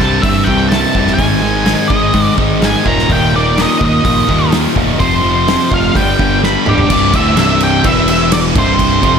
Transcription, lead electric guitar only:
0, 0, Header, 1, 2, 480
1, 0, Start_track
1, 0, Tempo, 475436
1, 1200, Time_signature, 4, 2, 24, 8
1, 9272, End_track
2, 0, Start_track
2, 0, Title_t, "Lead electric guitar"
2, 0, Program_c, 0, 29
2, 0, Note_on_c, 0, 81, 93
2, 221, Note_on_c, 0, 76, 97
2, 239, Note_off_c, 0, 81, 0
2, 444, Note_on_c, 0, 79, 91
2, 478, Note_off_c, 0, 76, 0
2, 689, Note_off_c, 0, 79, 0
2, 693, Note_on_c, 0, 81, 106
2, 1146, Note_off_c, 0, 81, 0
2, 1150, Note_on_c, 0, 80, 92
2, 1896, Note_on_c, 0, 75, 68
2, 1920, Note_off_c, 0, 80, 0
2, 2239, Note_off_c, 0, 75, 0
2, 2239, Note_on_c, 0, 74, 68
2, 2356, Note_off_c, 0, 74, 0
2, 2676, Note_on_c, 0, 80, 106
2, 2885, Note_off_c, 0, 80, 0
2, 2905, Note_on_c, 0, 82, 86
2, 3142, Note_off_c, 0, 82, 0
2, 3153, Note_on_c, 0, 79, 100
2, 3364, Note_off_c, 0, 79, 0
2, 3392, Note_on_c, 0, 74, 79
2, 3626, Note_off_c, 0, 74, 0
2, 3658, Note_on_c, 0, 75, 81
2, 3879, Note_off_c, 0, 75, 0
2, 3890, Note_on_c, 0, 75, 74
2, 4549, Note_off_c, 0, 75, 0
2, 5046, Note_on_c, 0, 72, 82
2, 5788, Note_off_c, 0, 72, 0
2, 5795, Note_on_c, 0, 77, 94
2, 6022, Note_on_c, 0, 79, 99
2, 6027, Note_off_c, 0, 77, 0
2, 6460, Note_off_c, 0, 79, 0
2, 6510, Note_on_c, 0, 83, 106
2, 6754, Note_on_c, 0, 74, 82
2, 6944, Note_off_c, 0, 83, 0
2, 7223, Note_off_c, 0, 74, 0
2, 7228, Note_on_c, 0, 76, 94
2, 7450, Note_off_c, 0, 76, 0
2, 7462, Note_on_c, 0, 76, 98
2, 7676, Note_off_c, 0, 76, 0
2, 7709, Note_on_c, 0, 79, 106
2, 7938, Note_on_c, 0, 76, 111
2, 7941, Note_off_c, 0, 79, 0
2, 8152, Note_off_c, 0, 76, 0
2, 8175, Note_on_c, 0, 76, 108
2, 8403, Note_off_c, 0, 76, 0
2, 8407, Note_on_c, 0, 74, 113
2, 8471, Note_off_c, 0, 74, 0
2, 8669, Note_on_c, 0, 72, 75
2, 9272, Note_off_c, 0, 72, 0
2, 9272, End_track
0, 0, End_of_file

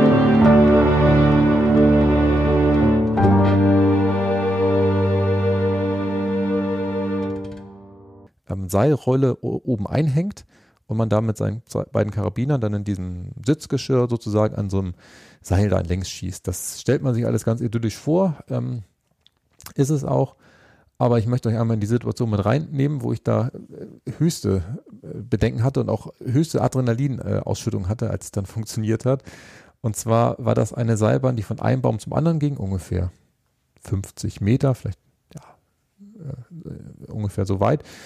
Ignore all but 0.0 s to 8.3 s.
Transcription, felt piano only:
0, 0, Header, 1, 2, 480
1, 0, Start_track
1, 0, Key_signature, -2, "minor"
1, 0, Tempo, 1298701
1, 651, Tempo, 1398601
1, 1137, Time_signature, 4, 2, 24, 8
1, 2884, End_track
2, 0, Start_track
2, 0, Title_t, "Felt piano"
2, 0, Program_c, 0, 0
2, 0, Control_c, 0, 64, 127
2, 0, Note_on_c, 0, 38, 46
2, 0, Note_on_c, 0, 45, 35
2, 0, Note_on_c, 0, 57, 39
2, 0, Note_on_c, 0, 62, 40
2, 0, Note_on_c, 0, 69, 40
2, 0, Note_on_c, 0, 74, 69
2, 0, Note_on_c, 0, 78, 72
2, 40, Note_off_c, 0, 45, 0
2, 40, Note_on_c, 0, 45, 35
2, 114, Note_off_c, 0, 57, 0
2, 147, Note_off_c, 0, 38, 0
2, 150, Note_off_c, 0, 74, 0
2, 153, Note_on_c, 0, 38, 42
2, 169, Note_on_c, 0, 74, 57
2, 229, Note_off_c, 0, 45, 0
2, 268, Note_on_c, 0, 57, 31
2, 390, Note_on_c, 0, 45, 32
2, 469, Note_off_c, 0, 57, 0
2, 517, Note_off_c, 0, 62, 0
2, 517, Note_on_c, 0, 62, 32
2, 594, Note_off_c, 0, 45, 0
2, 639, Note_off_c, 0, 74, 0
2, 645, Note_off_c, 0, 69, 0
2, 645, Note_on_c, 0, 69, 32
2, 719, Note_off_c, 0, 62, 0
2, 767, Note_on_c, 0, 62, 32
2, 841, Note_off_c, 0, 69, 0
2, 887, Note_on_c, 0, 57, 27
2, 966, Note_off_c, 0, 62, 0
2, 1012, Note_on_c, 0, 45, 23
2, 1086, Note_off_c, 0, 57, 0
2, 1119, Note_off_c, 0, 38, 0
2, 1134, Note_off_c, 0, 45, 0
2, 1134, Note_on_c, 0, 43, 30
2, 1136, Note_on_c, 0, 79, 40
2, 1146, Control_c, 0, 64, 0
2, 1147, Note_off_c, 0, 78, 0
2, 1158, Note_on_c, 0, 55, 30
2, 1181, Note_on_c, 0, 58, 29
2, 1207, Note_on_c, 0, 62, 29
2, 1222, Control_c, 0, 64, 127
2, 1231, Note_on_c, 0, 67, 27
2, 1254, Note_on_c, 0, 74, 30
2, 2511, Note_off_c, 0, 43, 0
2, 2513, Note_off_c, 0, 79, 0
2, 2535, Note_off_c, 0, 55, 0
2, 2559, Note_off_c, 0, 58, 0
2, 2585, Note_off_c, 0, 62, 0
2, 2608, Note_off_c, 0, 67, 0
2, 2631, Note_off_c, 0, 74, 0
2, 2884, End_track
0, 0, End_of_file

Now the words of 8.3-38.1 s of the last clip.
ähm, Seilrolle oben einhängt und man da mit seinen beiden Karabinern dann in diesem Sitzgeschirr sozusagen an so einem Seil da längs schießt. Das stellt man sich alles ganz idyllisch vor. Ähm, ist es auch. Aber ich möchte euch einmal in die Situation mit reinnehmen, wo ich da äh, höchste äh, Bedenken hatte und auch höchste Adrenalinausschüttung hatte, als es dann funktioniert hat. Und zwar war das eine Seilbahn, die von einem Baum zum anderen ging, ungefähr 50 Meter, vielleicht ja, äh, ungefähr so weit,